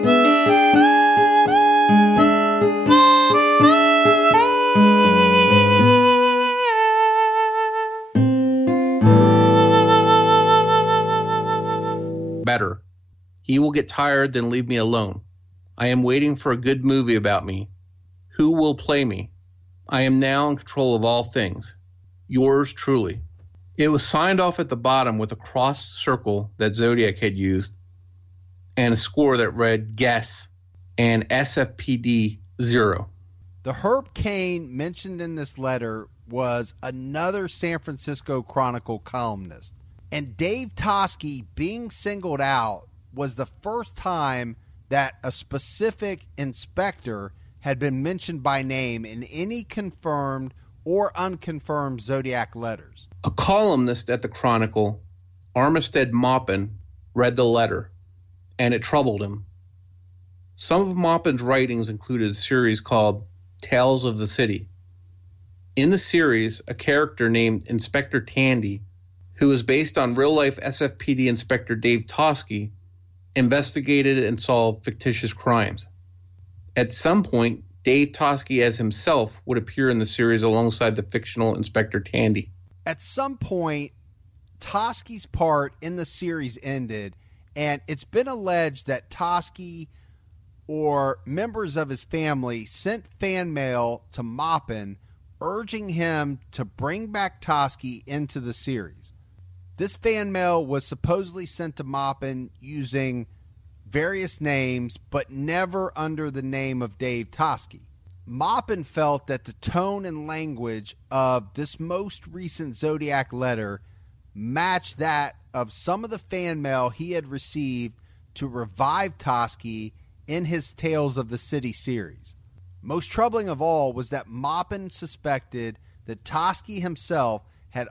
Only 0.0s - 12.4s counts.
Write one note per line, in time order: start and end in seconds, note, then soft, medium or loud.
0.00 0.69 E2 medium
0.00 0.27 G#3 medium
0.00 0.27 G#4 medium
0.04 0.24 B3 medium
0.04 0.51 E5 medium
0.24 0.72 D4 soft
0.46 1.16 G#4 medium
0.46 0.75 G5 loud
0.73 1.40 E2 medium
0.73 2.17 D4 medium
0.73 1.43 G#5 loud
1.17 2.60 G#4 medium
1.46 2.12 E2 medium
1.46 2.21 G#5 loud
1.89 2.85 G#3 medium
2.16 2.82 E2 medium
2.16 2.85 D4 medium
2.16 2.62 E5 medium
2.61 2.86 G#4 medium
2.86 3.53 E2 medium
2.86 3.59 D4 medium
2.90 3.30 C5 loud
3.30 4.03 G#4 medium
3.30 3.59 D5 medium
3.60 4.26 E2 medium
3.60 5.76 D4 medium
3.60 4.30 E5 loud
4.05 5.77 G#4 medium
4.31 4.99 E2 medium
4.31 6.73 B4 loud
4.75 5.76 G#3 medium
5.04 5.49 F#2 medium
5.50 5.80 G#2 medium
5.79 6.44 A2 medium
5.79 6.44 B3 medium
6.73 8.14 A4 loud
8.15 8.94 A#2 medium
8.15 8.97 C4 medium
8.67 8.97 F4 medium
9.01 12.44 A2 medium
9.01 12.04 A4 medium
9.06 12.44 E3 medium
9.11 12.44 G3 medium
9.16 12.44 B3 medium
9.21 12.44 G4 soft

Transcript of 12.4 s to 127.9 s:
better. He will get tired, then leave me alone. I am waiting for a good movie about me. Who will play me? I am now in control of all things. Yours truly. It was signed off at the bottom with a crossed circle that Zodiac had used and a score that read guess and SFPD 0. The Herb Caen mentioned in this letter was another San Francisco Chronicle columnist. And Dave Toschi being singled out was the first time that a specific inspector had been mentioned by name in any confirmed or unconfirmed Zodiac letters. A columnist at the Chronicle, Armistead Maupin, read the letter, and it troubled him. Some of Maupin's writings included a series called Tales of the City. In the series, a character named Inspector Tandy who was based on real life SFPD Inspector Dave Toschi, investigated and solved fictitious crimes. At some point, Dave Toschi as himself would appear in the series alongside the fictional Inspector Tandy. At some point, Toschi's part in the series ended, and it's been alleged that Toschi or members of his family sent fan mail to Maupin urging him to bring back Toschi into the series. This fan mail was supposedly sent to Maupin using various names, but never under the name of Dave Toschi. Maupin felt that the tone and language of this most recent Zodiac letter matched that of some of the fan mail he had received to revive Toschi in his Tales of the City series. Most troubling of all was that Maupin suspected that Toschi himself had